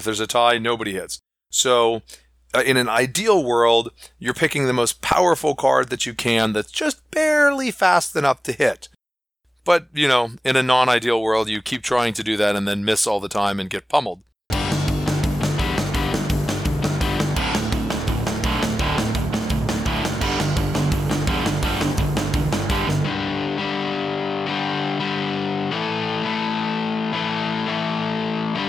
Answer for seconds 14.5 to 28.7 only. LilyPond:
<<
  \new Staff \with { instrumentName = "Distorted electric guitar" } { \clef bass \time 4/4 \key g \lydian \tempo 4 = 169 r1 | r1 | <d, a, d>8 <d, a,>8 <d, a,>8 <d, a,>8 <d, a,>8 <d, a,>8 <d, a, d>8 <d, a,>8 | <d, a, d>8 <d, a,>8 <d, a,>8 <d, a,>8 <d, a,>8 <d, a,>8 <d, a, d>8 <d, a,>8 |
<g, d g>8 <g, d>8 <g, d>8 <g, d>8 <g, d>8 <g, d>8 <g, d g>8 <g, d>8 | <g, d g>8 <g, d>8 <g, d>8 <g, d>8 <g, d>8 <g, d>8 <g, d g>8 <g, d>8 | r1 | r1 |
r1 | r1 | }
  \new Staff \with { instrumentName = "Overdriven electric guitar" } { \clef bass \time 4/4 \key g \lydian <g, d g>8 <g, d>8 <g, d>8 <g, d>8 <g, d>8 <g, d>8 <g, d g>8 <g, d>8 | <g, d g>8 <g, d>8 <g, d>8 <g, d>8 <g, d>8 <g, d>8 <g, d g>8 <g, d>8 | <d, a, d>8 <d, a,>8 <d, a,>8 <d, a,>8 <d, a,>8 <d, a,>8 <d, a, d>8 <d, a,>8 | <d, a, d>8 <d, a,>8 <d, a,>8 <d, a,>8 <d, a,>8 <d, a,>8 <d, a, d>8 <d, a,>8 |
<g, d g>8 <g, d>8 <g, d>8 <g, d>8 <g, d>8 <g, d>8 <g, d g>8 <g, d>8 | <g, d g>8 <g, d>8 <g, d>8 <g, d>8 <g, d>8 <g, d>8 <g, d g>8 <g, d>8 | <g, d g>4. <g, d g>2~ <g, d g>8 | <g, d g>4. <g, d g>2 <a, e a>8~ |
<a, e a>4 <a, e a>2~ <a, e a>8 <a, e a>8~ | <a, e a>4 <a, e a>2~ <a, e a>8 <g, d g>8 | }
  \new Staff \with { instrumentName = "Picked electric bass" } { \clef bass \time 4/4 \key g \lydian g,,8 g,,8 g,,8 g,,8 g,,8 g,,8 e,8 g,,8 | g,,4 g,,8 g,,8 e,,8 g,,8 g,,8 g,,8 | d,,8 d,,8 d,,8 d,,8 d,,8 d,,8 b,,8 d,,8 | d,,4 d,,8 d,,8 b,,8 d,,8 d,,8 fis,,8 |
g,,8 g,,8 g,,8 g,,8 g,,8 g,,8 e,8 g,,8 | g,,4 g,,8 g,,8 e,,8 g,,8 g,,8 g,,8 | r1 | r1 |
r1 | r1 | }
  \new DrumStaff \with { instrumentName = "Drums" } \drummode { \time 4/4 <cymc bd>8 sn8 <hho bd>8 sn8 <hho bd>8 sn8 <hho bd>8 sn8 | <hho bd>8 sn8 <hho bd>8 sn8 <hho bd>8 sn8 <hho bd>8 sn8 | <cymc bd>8 sn8 <hho bd>8 sn8 <hho bd>8 sn8 <hho bd>8 sn8 | <hho bd>8 sn8 <hho bd>8 sn8 <hho bd>8 sn8 <hho bd>8 sn8 |
<cymc bd>8 sn8 <hho bd>8 sn8 <hho bd>8 sn8 <hho bd>8 sn8 | <hho bd>8 sn8 <hho bd>8 sn8 <hho bd>8 sn8 <hho bd>8 sn8 | r4 r4 r4 r4 | r4 r4 r4 r4 |
r4 r4 r4 r4 | r4 r4 r4 r4 | }
>>